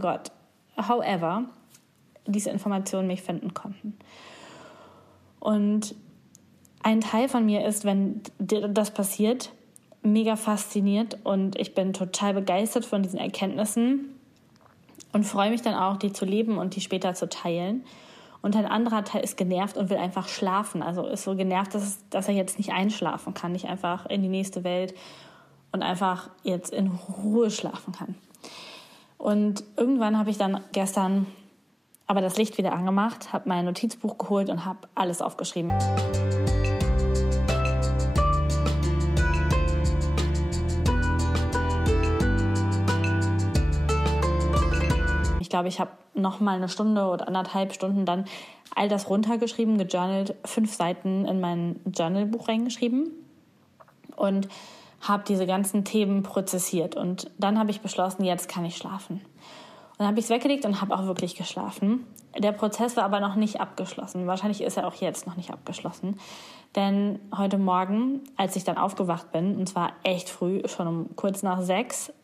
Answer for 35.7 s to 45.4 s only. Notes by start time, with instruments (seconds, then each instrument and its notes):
Already playing: fingered electric bass G2, steel-string acoustic guitar G2 D3, string quartet G3 D4 C5, mandolin G4
35.80 steel-string acoustic guitar D4, shaker
35.97 cross-stick, shaker
36.13 fingered electric bass G2, steel-string acoustic guitar G3, shaker
36.31 shaker
36.47 steel-string acoustic guitar G4, kick, shaker
36.64 claves, shaker
36.80 fingered electric bass C2, steel-string acoustic guitar G2, kick, shaker
36.99 shaker
37.15 shaker
37.32 shaker
37.48 fingered electric bass C2, steel-string acoustic guitar G3, mandolin E5, cross-stick, shaker
37.65 claves, shaker
37.83 shaker
38.00 shaker
38.15 fingered electric bass D2, steel-string acoustic guitar D3, string quartet F3 E4, mandolin D5, kick, shaker
38.33 shaker
38.50 steel-string acoustic guitar D4, shaker
38.66 cross-stick, shaker
38.83 steel-string acoustic guitar F3, shaker
39.00 shaker
39.17 steel-string acoustic guitar E4, mandolin B4, kick, shaker
39.34 claves, shaker
39.50 steel-string acoustic guitar D3, mandolin C5, kick, shaker
39.68 shaker
39.85 kick, shaker
40.01 shaker
40.18 steel-string acoustic guitar F3, cross-stick, shaker
40.35 shaker
40.52 fingered electric bass E1, shaker
40.69 shaker
40.86 steel-string acoustic guitar E2, string quartet E3 D4 G4, mandolin B4, kick, shaker
41.03 shaker
41.19 steel-string acoustic guitar D4, shaker
41.35 cross-stick, shaker
41.53 fingered electric bass E1, steel-string acoustic guitar E3, mandolin B4, shaker
41.70 shaker
41.86 steel-string acoustic guitar E4, mandolin A4, kick, shaker
42.03 claves, shaker
42.20 steel-string acoustic guitar E2, fingered electric bass G2, mandolin B4, kick, shaker
42.38 shaker
42.56 shaker
42.72 shaker
42.88 steel-string acoustic guitar E3, mandolin B4, cross-stick, shaker
43.04 claves, shaker
43.22 shaker
43.39 shaker
43.55 fingered electric bass D2, steel-string acoustic guitar D3, string quartet F3 E4, kick, shaker
43.73 shaker
43.89 steel-string acoustic guitar D4, mandolin A4, shaker
44.06 cross-stick, shaker
44.22 steel-string acoustic guitar F3, mandolin C5, shaker
44.41 shaker
44.53 steel-string acoustic guitar E4, mandolin D5, kick
44.57 shaker
44.62 mandolin C5
44.71 mandolin B4, claves, shaker
44.80 mandolin C5, claves
44.90 steel-string acoustic guitar D3, mandolin B4, kick, shaker
44.95 claves
45.07 shaker
45.24 kick, shaker